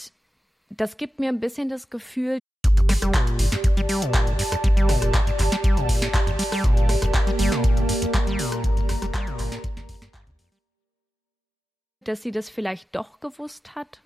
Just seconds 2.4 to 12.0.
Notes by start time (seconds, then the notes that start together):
2.64 G1 G2 G4, kick, closed hi-hat
2.77 F2, closed hi-hat
2.89 G3, cross-stick, snare, open hi-hat
3.02 F1 G3, cross-stick, closed hi-hat
3.14 A#2, kick, clap, closed hi-hat
3.22 D5
3.27 closed hi-hat
3.39 G1 A2, open hi-hat
3.52 G2, snare, closed hi-hat
3.64 F2, kick, closed hi-hat
3.71 A5
3.77 G1 G3, closed hi-hat
3.89 G3, open hi-hat
4.02 A#2, closed hi-hat
4.14 kick, clap, closed hi-hat
4.27 G1 A2, closed hi-hat
4.39 G2, open hi-hat
4.52 F2, cross-stick, closed hi-hat
4.64 G1 G3, kick, closed hi-hat
4.77 G3, closed hi-hat
4.89 A#2, cross-stick, snare, open hi-hat
5.02 F1, cross-stick, closed hi-hat
5.14 A2, kick, clap, closed hi-hat
5.27 G2, closed hi-hat
5.39 G1 F2, clap, open hi-hat
5.52 G3, snare, closed hi-hat
5.64 G3, kick, closed hi-hat
5.77 G1 A#2, closed hi-hat
5.89 kick, open hi-hat
6.02 A2, snare, closed hi-hat
6.14 G2, kick, clap, closed hi-hat
6.27 G1 F2, closed hi-hat
6.39 G3, open hi-hat
6.52 G3, cross-stick, open hi-hat
6.64 G1 A#2 A#3 A#4, kick, closed hi-hat
6.77 closed hi-hat
6.89 A2, cross-stick, snare, open hi-hat
7.02 F1 G2, cross-stick, closed hi-hat
7.14 F2, kick, clap, closed hi-hat
7.27 G3, closed hi-hat
7.39 G1 G3, open hi-hat
7.52 A#2, snare, closed hi-hat
7.64 kick, closed hi-hat
7.77 G1 A2, closed hi-hat
7.89 G2, open hi-hat
8.02 F2 A#5, closed hi-hat
8.14 G3, kick, clap, closed hi-hat
8.27 G1 G3, closed hi-hat
8.39 A#2, open hi-hat
8.52 cross-stick, closed hi-hat
8.64 G1 A2, kick, closed hi-hat
8.77 G2, closed hi-hat
8.89 F2, cross-stick, snare, open hi-hat
9.02 F1 G3, cross-stick, closed hi-hat
9.14 G3, kick, clap, closed hi-hat
9.27 A#2, closed hi-hat
9.39 G1, clap, open hi-hat
9.52 A2, snare, closed hi-hat
9.64 G2, kick, closed hi-hat
9.77 G1 F2, snare, closed hi-hat
9.89 F2, kick, open hi-hat
10.02 G2, snare, closed hi-hat
10.14 G2, kick, clap, closed hi-hat
10.27 D2 C3, closed hi-hat
10.39 F2, open hi-hat
10.52 G3, open hi-hat